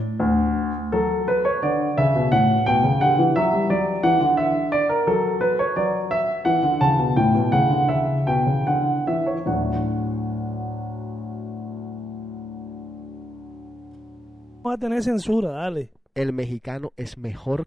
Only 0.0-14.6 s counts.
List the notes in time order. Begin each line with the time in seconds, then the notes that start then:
0.20 D2
0.92 F#3 F#4 A4
1.28 B4
1.45 C#5
1.63 D3 D5
1.98 C#3 E5
2.16 B2
2.32 A2 F#5
2.66 B2 G5
2.84 C#3
3.01 D3 G4 F#5
3.19 E3
3.36 F#3 E5
3.53 G3
3.70 F#3 D5
4.03 E3 F#5
4.20 D3
4.37 E5
4.72 D5
4.89 A#4
5.07 F#3 F#4 A4
5.41 B4
5.59 C#5
5.76 F#3 D5
6.11 E5
6.45 E3 F#5
6.63 D3
6.81 C#3 A5
6.98 B2
7.16 A2 E4 G5
7.35 B2
7.52 C#3 F#5
7.70 D3
7.89 C#3 E5
8.27 B2 G5
8.46 C#3
8.67 D3 F#5
9.07 E3 E5
9.26 C#5
9.46 D2 A2 F#3 A3 D4 F#4 F#5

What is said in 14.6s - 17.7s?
va a tener censura, dale. El mexicano es mejor